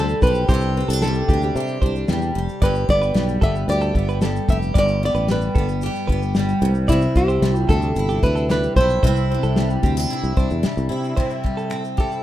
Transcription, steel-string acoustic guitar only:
0, 0, Header, 1, 2, 480
1, 0, Start_track
1, 0, Key_signature, 0, "major"
1, 0, Tempo, 534283
1, 438, Time_signature, 4, 2, 24, 8
1, 10987, End_track
2, 0, Start_track
2, 0, Title_t, "Steel-string acoustic guitar"
2, 0, Program_c, 0, 25
2, 0, Note_on_c, 0, 48, 85
2, 0, Note_on_c, 0, 55, 62
2, 0, Note_on_c, 0, 62, 61
2, 0, Note_on_c, 0, 67, 68
2, 210, Note_off_c, 0, 67, 0
2, 213, Note_on_c, 0, 67, 63
2, 439, Note_off_c, 0, 48, 0
2, 454, Note_on_c, 0, 48, 79
2, 458, Note_off_c, 0, 67, 0
2, 461, Note_on_c, 0, 67, 68
2, 690, Note_off_c, 0, 62, 0
2, 693, Note_on_c, 0, 60, 55
2, 808, Note_off_c, 0, 60, 0
2, 808, Note_on_c, 0, 62, 50
2, 933, Note_off_c, 0, 55, 0
2, 936, Note_on_c, 0, 55, 59
2, 1159, Note_off_c, 0, 62, 0
2, 1170, Note_on_c, 0, 62, 57
2, 1407, Note_off_c, 0, 67, 0
2, 1410, Note_on_c, 0, 67, 62
2, 1636, Note_off_c, 0, 62, 0
2, 1640, Note_on_c, 0, 62, 58
2, 1876, Note_off_c, 0, 55, 0
2, 1880, Note_on_c, 0, 55, 58
2, 2110, Note_off_c, 0, 67, 0
2, 2113, Note_on_c, 0, 67, 65
2, 2352, Note_on_c, 0, 43, 81
2, 2353, Note_off_c, 0, 67, 0
2, 2356, Note_on_c, 0, 67, 67
2, 2362, Note_off_c, 0, 48, 0
2, 2590, Note_off_c, 0, 62, 0
2, 2593, Note_on_c, 0, 59, 54
2, 2821, Note_off_c, 0, 55, 0
2, 2825, Note_on_c, 0, 55, 57
2, 3063, Note_off_c, 0, 59, 0
2, 3073, Note_on_c, 0, 59, 53
2, 3310, Note_off_c, 0, 67, 0
2, 3313, Note_on_c, 0, 67, 63
2, 3544, Note_off_c, 0, 59, 0
2, 3555, Note_on_c, 0, 59, 58
2, 3788, Note_off_c, 0, 55, 0
2, 3792, Note_on_c, 0, 55, 59
2, 4032, Note_off_c, 0, 67, 0
2, 4035, Note_on_c, 0, 67, 68
2, 4262, Note_off_c, 0, 43, 0
2, 4271, Note_on_c, 0, 43, 79
2, 4277, Note_off_c, 0, 67, 0
2, 4281, Note_on_c, 0, 67, 61
2, 4508, Note_off_c, 0, 59, 0
2, 4518, Note_on_c, 0, 59, 57
2, 4744, Note_off_c, 0, 55, 0
2, 4748, Note_on_c, 0, 55, 59
2, 4980, Note_off_c, 0, 59, 0
2, 4990, Note_on_c, 0, 59, 55
2, 5235, Note_off_c, 0, 67, 0
2, 5238, Note_on_c, 0, 67, 63
2, 5463, Note_off_c, 0, 59, 0
2, 5474, Note_on_c, 0, 59, 61
2, 5714, Note_off_c, 0, 55, 0
2, 5718, Note_on_c, 0, 55, 63
2, 5948, Note_on_c, 0, 48, 77
2, 6000, Note_off_c, 0, 43, 0
2, 6001, Note_off_c, 0, 59, 0
2, 6181, Note_off_c, 0, 48, 0
2, 6190, Note_on_c, 0, 48, 84
2, 6193, Note_off_c, 0, 67, 0
2, 6197, Note_on_c, 0, 64, 60
2, 6428, Note_on_c, 0, 62, 54
2, 6667, Note_off_c, 0, 55, 0
2, 6671, Note_on_c, 0, 55, 62
2, 6901, Note_off_c, 0, 62, 0
2, 6912, Note_on_c, 0, 62, 60
2, 7150, Note_off_c, 0, 64, 0
2, 7154, Note_on_c, 0, 64, 65
2, 7383, Note_off_c, 0, 62, 0
2, 7394, Note_on_c, 0, 62, 58
2, 7636, Note_off_c, 0, 55, 0
2, 7639, Note_on_c, 0, 55, 58
2, 7880, Note_off_c, 0, 64, 0
2, 7884, Note_on_c, 0, 64, 66
2, 8110, Note_off_c, 0, 48, 0
2, 8121, Note_on_c, 0, 48, 82
2, 8125, Note_off_c, 0, 64, 0
2, 8129, Note_on_c, 0, 64, 67
2, 8354, Note_off_c, 0, 62, 0
2, 8369, Note_on_c, 0, 62, 57
2, 8598, Note_off_c, 0, 55, 0
2, 8602, Note_on_c, 0, 55, 60
2, 8829, Note_off_c, 0, 62, 0
2, 8832, Note_on_c, 0, 60, 57
2, 8956, Note_off_c, 0, 60, 0
2, 8956, Note_on_c, 0, 62, 50
2, 9073, Note_off_c, 0, 64, 0
2, 9077, Note_on_c, 0, 64, 66
2, 9303, Note_off_c, 0, 62, 0
2, 9314, Note_on_c, 0, 62, 58
2, 9546, Note_off_c, 0, 55, 0
2, 9550, Note_on_c, 0, 55, 58
2, 9780, Note_off_c, 0, 64, 0
2, 9784, Note_on_c, 0, 64, 62
2, 10026, Note_off_c, 0, 48, 0
2, 10037, Note_on_c, 0, 48, 73
2, 10085, Note_off_c, 0, 62, 0
2, 10271, Note_off_c, 0, 55, 0
2, 10274, Note_on_c, 0, 55, 48
2, 10510, Note_on_c, 0, 60, 53
2, 10751, Note_off_c, 0, 64, 0
2, 10755, Note_on_c, 0, 64, 56
2, 10981, Note_off_c, 0, 60, 0
2, 10987, Note_off_c, 0, 48, 0
2, 10987, Note_off_c, 0, 55, 0
2, 10987, Note_off_c, 0, 64, 0
2, 10987, End_track
0, 0, End_of_file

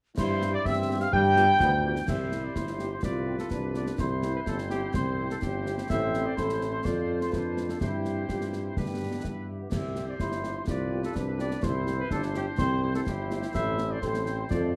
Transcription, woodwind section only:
0, 0, Header, 1, 2, 480
1, 0, Start_track
1, 0, Key_signature, 0, "major"
1, 0, Tempo, 477707
1, 173, Time_signature, 2, 2, 24, 8
1, 14832, End_track
2, 0, Start_track
2, 0, Title_t, "Woodwind section"
2, 0, Program_c, 0, 71
2, 179, Note_on_c, 0, 72, 81
2, 510, Note_off_c, 0, 72, 0
2, 538, Note_on_c, 0, 74, 77
2, 646, Note_off_c, 0, 74, 0
2, 664, Note_on_c, 0, 76, 81
2, 992, Note_off_c, 0, 76, 0
2, 1022, Note_on_c, 0, 77, 88
2, 1136, Note_off_c, 0, 77, 0
2, 1137, Note_on_c, 0, 79, 124
2, 2051, Note_off_c, 0, 79, 0
2, 2090, Note_on_c, 0, 72, 65
2, 2094, Note_on_c, 0, 67, 52
2, 3007, Note_off_c, 0, 72, 0
2, 3009, Note_off_c, 0, 67, 0
2, 3048, Note_on_c, 0, 71, 53
2, 3049, Note_on_c, 0, 65, 56
2, 3966, Note_off_c, 0, 71, 0
2, 4003, Note_on_c, 0, 64, 64
2, 4005, Note_on_c, 0, 72, 61
2, 4007, Note_off_c, 0, 65, 0
2, 5882, Note_off_c, 0, 64, 0
2, 5914, Note_off_c, 0, 72, 0
2, 5926, Note_on_c, 0, 64, 65
2, 5926, Note_on_c, 0, 72, 70
2, 6844, Note_off_c, 0, 64, 0
2, 6882, Note_on_c, 0, 65, 63
2, 7804, Note_off_c, 0, 72, 0
2, 7842, Note_off_c, 0, 65, 0
2, 7846, Note_on_c, 0, 64, 51
2, 7849, Note_on_c, 0, 72, 50
2, 8766, Note_off_c, 0, 72, 0
2, 8805, Note_off_c, 0, 64, 0
2, 8807, Note_on_c, 0, 71, 45
2, 8810, Note_on_c, 0, 67, 51
2, 9525, Note_off_c, 0, 71, 0
2, 9760, Note_on_c, 0, 72, 50
2, 10682, Note_off_c, 0, 72, 0
2, 10687, Note_off_c, 0, 67, 0
2, 10729, Note_on_c, 0, 67, 57
2, 10730, Note_on_c, 0, 71, 50
2, 11647, Note_off_c, 0, 67, 0
2, 11684, Note_on_c, 0, 64, 65
2, 11686, Note_on_c, 0, 72, 66
2, 11687, Note_off_c, 0, 71, 0
2, 13567, Note_off_c, 0, 72, 0
2, 13601, Note_off_c, 0, 64, 0
2, 13611, Note_on_c, 0, 72, 69
2, 13614, Note_on_c, 0, 64, 62
2, 14531, Note_off_c, 0, 64, 0
2, 14571, Note_on_c, 0, 65, 58
2, 14832, Note_off_c, 0, 65, 0
2, 14832, Note_off_c, 0, 72, 0
2, 14832, End_track
0, 0, End_of_file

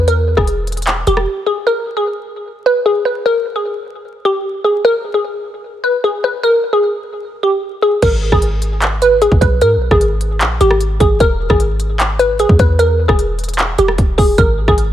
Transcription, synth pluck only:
0, 0, Header, 1, 2, 480
1, 0, Start_track
1, 0, Tempo, 397351
1, 93, Time_signature, 4, 2, 24, 8
1, 18027, End_track
2, 0, Start_track
2, 0, Title_t, "Synth pluck"
2, 0, Program_c, 0, 84
2, 94, Note_on_c, 0, 70, 98
2, 432, Note_off_c, 0, 70, 0
2, 447, Note_on_c, 0, 68, 78
2, 1014, Note_off_c, 0, 68, 0
2, 1295, Note_on_c, 0, 67, 83
2, 1745, Note_off_c, 0, 67, 0
2, 1769, Note_on_c, 0, 68, 80
2, 1990, Note_off_c, 0, 68, 0
2, 2013, Note_on_c, 0, 70, 95
2, 2351, Note_off_c, 0, 70, 0
2, 2376, Note_on_c, 0, 68, 80
2, 3166, Note_off_c, 0, 68, 0
2, 3214, Note_on_c, 0, 71, 91
2, 3433, Note_off_c, 0, 71, 0
2, 3452, Note_on_c, 0, 68, 80
2, 3671, Note_off_c, 0, 68, 0
2, 3688, Note_on_c, 0, 71, 78
2, 3910, Note_off_c, 0, 71, 0
2, 3934, Note_on_c, 0, 70, 99
2, 4272, Note_off_c, 0, 70, 0
2, 4296, Note_on_c, 0, 68, 74
2, 4859, Note_off_c, 0, 68, 0
2, 5135, Note_on_c, 0, 67, 87
2, 5585, Note_off_c, 0, 67, 0
2, 5611, Note_on_c, 0, 68, 76
2, 5831, Note_off_c, 0, 68, 0
2, 5855, Note_on_c, 0, 70, 109
2, 6192, Note_off_c, 0, 70, 0
2, 6212, Note_on_c, 0, 68, 73
2, 7004, Note_off_c, 0, 68, 0
2, 7050, Note_on_c, 0, 71, 87
2, 7271, Note_off_c, 0, 71, 0
2, 7296, Note_on_c, 0, 68, 85
2, 7514, Note_off_c, 0, 68, 0
2, 7538, Note_on_c, 0, 71, 84
2, 7755, Note_off_c, 0, 71, 0
2, 7773, Note_on_c, 0, 70, 99
2, 8111, Note_off_c, 0, 70, 0
2, 8128, Note_on_c, 0, 68, 75
2, 8694, Note_off_c, 0, 68, 0
2, 8977, Note_on_c, 0, 67, 79
2, 9426, Note_off_c, 0, 67, 0
2, 9451, Note_on_c, 0, 68, 81
2, 9671, Note_off_c, 0, 68, 0
2, 9695, Note_on_c, 0, 70, 96
2, 10032, Note_off_c, 0, 70, 0
2, 10057, Note_on_c, 0, 68, 82
2, 10847, Note_off_c, 0, 68, 0
2, 10894, Note_on_c, 0, 71, 92
2, 11113, Note_off_c, 0, 71, 0
2, 11133, Note_on_c, 0, 68, 83
2, 11352, Note_off_c, 0, 68, 0
2, 11369, Note_on_c, 0, 71, 81
2, 11590, Note_off_c, 0, 71, 0
2, 11616, Note_on_c, 0, 70, 103
2, 11953, Note_off_c, 0, 70, 0
2, 11975, Note_on_c, 0, 68, 73
2, 12538, Note_off_c, 0, 68, 0
2, 12813, Note_on_c, 0, 67, 92
2, 13264, Note_off_c, 0, 67, 0
2, 13291, Note_on_c, 0, 68, 80
2, 13511, Note_off_c, 0, 68, 0
2, 13534, Note_on_c, 0, 70, 113
2, 13872, Note_off_c, 0, 70, 0
2, 13890, Note_on_c, 0, 68, 78
2, 14683, Note_off_c, 0, 68, 0
2, 14730, Note_on_c, 0, 71, 90
2, 14951, Note_off_c, 0, 71, 0
2, 14974, Note_on_c, 0, 68, 85
2, 15193, Note_off_c, 0, 68, 0
2, 15215, Note_on_c, 0, 71, 86
2, 15433, Note_off_c, 0, 71, 0
2, 15450, Note_on_c, 0, 70, 100
2, 15790, Note_off_c, 0, 70, 0
2, 15804, Note_on_c, 0, 68, 77
2, 16372, Note_off_c, 0, 68, 0
2, 16654, Note_on_c, 0, 67, 82
2, 17105, Note_off_c, 0, 67, 0
2, 17128, Note_on_c, 0, 68, 82
2, 17350, Note_off_c, 0, 68, 0
2, 17372, Note_on_c, 0, 70, 96
2, 17711, Note_off_c, 0, 70, 0
2, 17735, Note_on_c, 0, 68, 85
2, 18027, Note_off_c, 0, 68, 0
2, 18027, End_track
0, 0, End_of_file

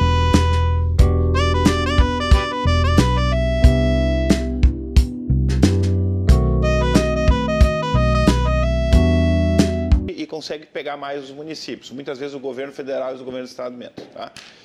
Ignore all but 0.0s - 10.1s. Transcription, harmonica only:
0, 0, Header, 1, 2, 480
1, 0, Start_track
1, 0, Key_signature, 1, "minor"
1, 0, Tempo, 661521
1, 723, Time_signature, 4, 2, 24, 8
1, 7317, End_track
2, 0, Start_track
2, 0, Title_t, "Harmonica"
2, 0, Program_c, 0, 22
2, 0, Note_on_c, 0, 71, 107
2, 707, Note_off_c, 0, 71, 0
2, 984, Note_on_c, 0, 74, 99
2, 1095, Note_off_c, 0, 74, 0
2, 1117, Note_on_c, 0, 71, 77
2, 1224, Note_on_c, 0, 74, 88
2, 1235, Note_off_c, 0, 71, 0
2, 1335, Note_off_c, 0, 74, 0
2, 1351, Note_on_c, 0, 74, 85
2, 1465, Note_on_c, 0, 71, 77
2, 1475, Note_off_c, 0, 74, 0
2, 1575, Note_off_c, 0, 71, 0
2, 1596, Note_on_c, 0, 74, 81
2, 1688, Note_off_c, 0, 74, 0
2, 1701, Note_on_c, 0, 67, 51
2, 1701, Note_on_c, 0, 71, 51
2, 1701, Note_on_c, 0, 74, 73
2, 1750, Note_off_c, 0, 67, 0
2, 1765, Note_off_c, 0, 71, 0
2, 1832, Note_on_c, 0, 71, 75
2, 1843, Note_off_c, 0, 74, 0
2, 1926, Note_off_c, 0, 71, 0
2, 1936, Note_on_c, 0, 74, 89
2, 2051, Note_off_c, 0, 74, 0
2, 2061, Note_on_c, 0, 74, 80
2, 2181, Note_on_c, 0, 71, 88
2, 2191, Note_off_c, 0, 74, 0
2, 2306, Note_on_c, 0, 74, 77
2, 2317, Note_off_c, 0, 71, 0
2, 2417, Note_on_c, 0, 76, 86
2, 2428, Note_off_c, 0, 74, 0
2, 3342, Note_off_c, 0, 76, 0
2, 4821, Note_on_c, 0, 75, 101
2, 4952, Note_on_c, 0, 71, 85
2, 4963, Note_off_c, 0, 75, 0
2, 5057, Note_on_c, 0, 75, 88
2, 5068, Note_off_c, 0, 71, 0
2, 5171, Note_off_c, 0, 75, 0
2, 5195, Note_on_c, 0, 75, 78
2, 5288, Note_off_c, 0, 75, 0
2, 5302, Note_on_c, 0, 71, 73
2, 5414, Note_off_c, 0, 71, 0
2, 5431, Note_on_c, 0, 75, 77
2, 5525, Note_off_c, 0, 75, 0
2, 5542, Note_on_c, 0, 75, 77
2, 5654, Note_off_c, 0, 75, 0
2, 5676, Note_on_c, 0, 71, 75
2, 5782, Note_on_c, 0, 75, 79
2, 5793, Note_off_c, 0, 71, 0
2, 5894, Note_off_c, 0, 75, 0
2, 5912, Note_on_c, 0, 75, 92
2, 6023, Note_on_c, 0, 71, 82
2, 6034, Note_off_c, 0, 75, 0
2, 6150, Note_on_c, 0, 75, 79
2, 6160, Note_off_c, 0, 71, 0
2, 6266, Note_on_c, 0, 76, 79
2, 6277, Note_off_c, 0, 75, 0
2, 7186, Note_off_c, 0, 76, 0
2, 7317, End_track
0, 0, End_of_file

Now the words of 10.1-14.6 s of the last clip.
e consegue pegar mais os municípios. Muitas vezes o governo federal e o governo do estado menos. Tá?